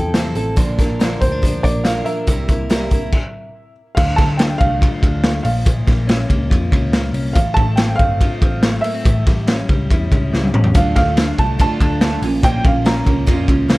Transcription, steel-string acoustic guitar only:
0.00 0.14 C4 soft
0.00 0.14 E4 soft
0.00 0.14 A4 medium
0.14 0.36 C3 medium
0.14 0.36 F3 medium
0.14 0.36 C4 medium
0.14 0.35 E4 medium
0.14 0.34 A4 medium
0.36 0.57 C4 soft
0.36 0.57 E4 medium
0.36 0.57 A4 medium
0.56 0.78 A#2 medium
0.56 0.78 D3 medium
0.56 0.78 F3 medium
0.56 0.78 A#3 medium
0.56 0.78 D4 medium
0.56 0.77 A#4 medium
0.78 1.00 F3 medium
0.78 1.00 A#3 medium
0.78 1.00 D4 medium
0.78 1.00 A#4 medium
1.00 1.21 A#2 medium
1.00 1.21 D3 medium
1.00 1.22 F3 medium
1.00 1.21 A#3 medium
1.00 1.21 D4 medium
1.00 1.20 A#4 medium
1.21 1.41 F3 soft
1.21 1.41 A#3 soft
1.21 1.42 D4 soft
1.21 1.43 A#4 soft
1.42 1.64 F3 medium
1.42 1.63 A#3 medium
1.42 1.63 D4 medium
1.42 1.62 A#4 medium
1.63 1.84 F3 soft
1.63 1.85 A#3 soft
1.63 1.85 D4 medium
1.63 1.85 A#4 medium
1.85 2.06 A#2 medium
1.85 2.06 D3 medium
1.85 2.06 F3 medium
1.85 2.06 A#3 medium
1.85 2.05 D4 medium
1.85 2.04 A#4 medium
2.06 2.27 F3 soft
2.06 2.27 A#3 soft
2.06 2.28 D4 soft
2.06 2.27 A#4 medium
2.27 2.49 C3 medium
2.27 2.49 G3 medium
2.27 2.49 A#3 medium
2.27 2.47 E4 medium
2.27 2.47 A#4 medium
2.48 2.69 A#3 soft
2.48 2.69 E4 soft
2.48 2.69 A#4 soft
2.70 2.91 C3 medium
2.70 2.91 G3 medium
2.70 2.91 A#3 medium
2.70 2.91 E4 medium
2.70 2.90 A#4 loud
2.91 3.14 A#3 soft
2.91 3.13 E4 medium
2.91 3.13 A#4 soft
10.74 10.95 D3 medium
10.74 10.96 A3 medium
10.74 10.96 D4 medium
10.74 10.95 F4 medium
10.96 11.17 A3 soft
10.96 11.17 D4 soft
10.96 11.17 F4 medium
11.18 11.38 D3 medium
11.18 11.39 A3 medium
11.18 11.38 D4 medium
11.18 11.37 F4 medium
11.39 11.59 A3 soft
11.39 11.59 D4 medium
11.39 11.59 F4 medium
11.59 11.80 D3 medium
11.59 11.80 A3 medium
11.59 11.81 D4 loud
11.59 11.80 F4 loud
11.81 12.02 A3 medium
11.81 12.02 D4 medium
11.81 12.02 F4 medium
12.02 12.22 D3 medium
12.02 12.23 A3 medium
12.02 12.23 D4 medium
12.02 12.22 F4 medium
12.24 12.43 A#3 soft
12.24 12.43 C#4 medium
12.24 12.44 F4 medium
12.43 12.64 A#2 medium
12.43 12.65 F3 medium
12.43 12.65 A#3 medium
12.43 12.65 C#4 medium
12.43 12.64 F4 medium
12.65 12.85 A#3 soft
12.65 12.85 C#4 soft
12.65 12.86 F4 medium
12.85 13.06 F3 medium
12.85 13.07 A#3 medium
12.85 13.05 C#4 medium
12.85 13.05 F4 medium
13.06 13.26 A#3 soft
13.06 13.26 C#4 medium
13.06 13.27 F4 medium
13.26 13.48 A#2 medium
13.26 13.48 F3 loud
13.26 13.48 A#3 medium
13.26 13.48 C#4 loud
13.26 13.47 F4 loud
13.48 13.68 A#3 soft
13.48 13.69 C#4 medium
13.48 13.69 F4 medium
13.69 13.78 F3 medium
13.69 13.78 A#3 medium
13.69 13.78 C#4 medium
13.69 13.78 F4 medium

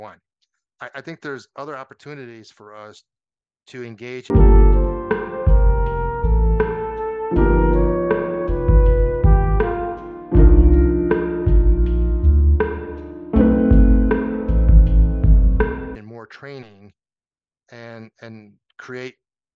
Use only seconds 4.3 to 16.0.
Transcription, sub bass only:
4.35 4.84 G1 loud
5.47 6.09 F1 medium
6.23 6.54 A1 medium
7.36 7.84 G1 loud
8.48 9.09 F1 medium
9.24 9.54 G#1 loud
10.35 10.84 C2 loud
11.47 12.09 A#1 medium
12.23 12.54 D2 medium
13.35 13.84 B1 loud
14.48 15.09 A1 loud
15.24 15.54 B1 loud

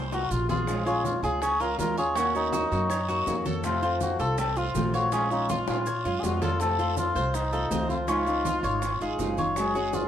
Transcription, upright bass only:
0.00 0.26 C2 medium
0.31 1.17 A#1 medium
1.23 1.75 C#2 medium
1.78 2.65 D#2 medium
2.71 3.23 F#2 medium
3.27 4.14 F2 medium
4.19 4.71 C2 medium
4.74 5.62 A#1 medium
5.68 6.02 A#2 medium
6.05 6.22 F#2 medium
6.23 7.10 F2 medium
7.15 7.67 C2 medium
7.71 8.58 C#2 medium
8.63 8.98 G#1 medium
9.00 9.18 G#1 medium
9.19 10.06 F#1 medium

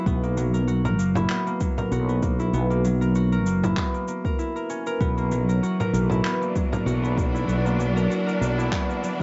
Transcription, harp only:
0.00 0.11 F#3 medium
0.00 0.13 A#3 medium
0.00 1.16 E4 medium
0.00 0.67 F#4 medium
0.07 0.29 B3 medium
0.23 0.98 A#3 medium
0.37 1.60 F#3 medium
0.54 0.85 A#4 medium
0.68 1.91 F#4 medium
0.85 1.36 A#4 loud
0.99 1.36 A#3 medium
1.16 2.39 E4 medium
1.30 1.53 B3 loud
1.47 2.15 A#3 medium
1.61 2.83 F#3 medium
1.78 2.15 A#4 medium
1.92 3.15 F#4 medium
2.09 2.29 B3 medium
2.23 2.59 A#3 medium
2.40 3.63 E4 medium
2.53 2.76 B3 medium
2.70 3.46 A#3 medium
2.84 5.06 F#3 medium
3.01 3.32 A#4 medium
3.15 5.59 F#4 medium
3.32 3.83 A#4 medium
3.46 3.83 A#3 medium
3.63 4.39 E4 medium
3.77 4.00 B3 medium
3.94 4.08 A#3 medium
4.08 5.07 A#3 medium
4.25 4.56 A#4 medium
4.39 6.10 E4 medium
4.56 4.87 A#4 medium
4.70 7.60 C#4 medium
4.87 5.07 A#4 medium
5.01 5.24 B3 medium
5.18 5.94 A#3 medium
5.32 6.54 F#3 medium
5.49 5.79 A#4 medium
5.63 6.86 F#4 medium
5.80 6.31 A#4 medium
5.94 6.31 A#3 medium
6.10 7.34 E4 medium
6.25 6.47 B3 medium
6.41 7.09 A#3 medium
6.56 7.78 F#3 medium
6.72 7.09 A#4 medium
6.86 8.09 F#4 medium
7.03 7.23 B3 medium
7.17 7.54 A#3 medium
7.34 8.57 E4 medium
7.48 7.71 B3 medium
7.65 8.40 A#3 medium
7.79 9.01 F#3 medium
7.96 8.26 A#4 medium
8.10 9.22 F#4 medium
8.26 8.78 A#4 medium
8.41 8.78 A#3 medium
8.58 9.22 E4 medium
8.72 8.94 B3 loud
8.88 9.22 A#3 medium
9.03 9.22 F#3 medium

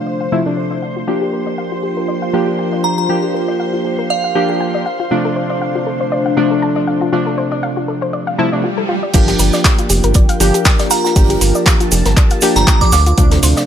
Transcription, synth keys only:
0.00 0.29 C3 medium
0.00 0.29 F3 medium
0.00 0.29 A3 medium
0.00 0.29 D4 medium
0.32 0.43 C3 medium
0.32 0.43 F3 medium
0.32 0.43 A3 medium
0.32 0.43 E4 medium
0.46 1.05 C3 medium
0.46 1.05 F3 medium
0.46 1.05 A3 medium
0.46 1.05 D4 medium
1.07 2.31 F3 medium
1.07 2.31 A#3 medium
1.07 2.31 D4 medium
1.07 2.31 G4 medium
2.33 3.06 F3 medium
2.33 3.06 A#3 medium
2.33 3.07 D4 medium
2.33 3.07 G4 medium
3.09 4.32 F3 medium
3.09 4.33 A#3 medium
3.09 4.33 D4 medium
3.09 4.33 G4 medium
4.35 4.84 F3 medium
4.35 4.84 A#3 medium
4.35 4.84 D4 medium
4.35 4.84 G4 medium
5.11 6.34 C3 medium
5.11 6.34 F3 medium
5.11 6.34 A3 medium
5.11 6.34 D4 medium
6.37 7.10 C3 medium
6.37 7.10 F3 medium
6.37 7.10 A3 medium
6.37 7.10 D4 medium
7.12 8.36 C3 medium
7.12 8.36 F3 medium
7.12 8.36 A3 medium
7.12 8.36 D4 medium
8.38 8.49 C3 medium
8.38 8.49 F3 medium
8.38 8.49 A3 medium
8.38 8.49 E4 loud
8.52 8.64 C3 medium
8.52 8.64 F3 medium
8.52 8.64 A3 medium
8.52 8.64 D4 medium
9.14 10.37 F3 medium
9.14 10.38 A#3 medium
9.14 10.38 D4 medium
9.14 10.38 G4 medium
10.40 11.13 F3 medium
10.40 11.13 A#3 medium
10.40 11.13 D4 medium
10.40 11.13 G4 loud
11.16 12.39 F3 medium
11.16 12.39 A#3 medium
11.16 12.39 D4 medium
11.16 12.40 G4 medium
12.42 12.91 F3 loud
12.42 12.91 A#3 medium
12.42 12.91 D4 medium
12.42 12.91 G4 loud
13.18 13.66 C3 medium
13.18 13.66 F3 medium
13.18 13.66 A3 medium
13.18 13.66 D4 medium

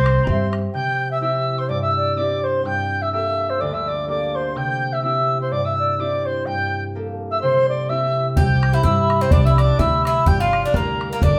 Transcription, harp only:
0.00 1.13 A#3 medium
0.00 1.21 C4 medium
0.00 0.25 G4 soft
0.00 0.51 A#4 soft
0.00 0.27 C5 medium
0.00 0.24 D5 medium
0.00 0.28 E5 medium
0.25 1.22 G4 soft
0.25 2.25 C5 soft
0.25 2.01 E5 medium
0.74 1.74 C3 medium
1.21 2.16 C4 soft
1.21 2.17 E4 soft
1.21 2.17 G4 medium
1.69 2.64 G2 medium
2.17 5.02 C4 soft
2.17 4.79 E4 soft
2.17 3.13 G4 soft
2.65 3.65 G2 medium
3.12 4.07 A#3 soft
3.12 4.08 G4 soft
3.12 4.08 A4 soft
3.61 4.61 D2 medium
4.08 6.95 A#3 soft
4.08 5.05 G4 soft
4.08 6.28 A4 soft
4.55 5.56 C3 medium
5.02 5.98 C4 soft
5.02 5.99 E4 soft
5.02 5.99 G4 soft
5.51 6.46 G2 medium
5.99 7.89 C4 soft
5.99 7.90 E4 soft
5.99 6.95 G4 soft
6.47 7.47 G2 medium
6.95 10.17 A#3 soft
6.95 7.90 G4 soft
6.95 9.16 A4 medium
7.43 8.36 C3 medium
7.89 8.84 C4 soft
7.89 8.84 E4 soft
7.89 8.85 G4 medium
8.37 10.32 C3 medium
8.84 9.79 C4 soft
8.84 9.80 E4 soft
8.84 9.80 G4 medium
9.33 10.26 G3 medium
9.79 11.38 C4 medium
9.79 11.38 E4 soft
9.79 10.74 G4 medium
10.27 11.27 G3 medium
10.74 11.38 G4 soft
10.74 11.38 A#4 medium
11.22 11.38 D3 medium

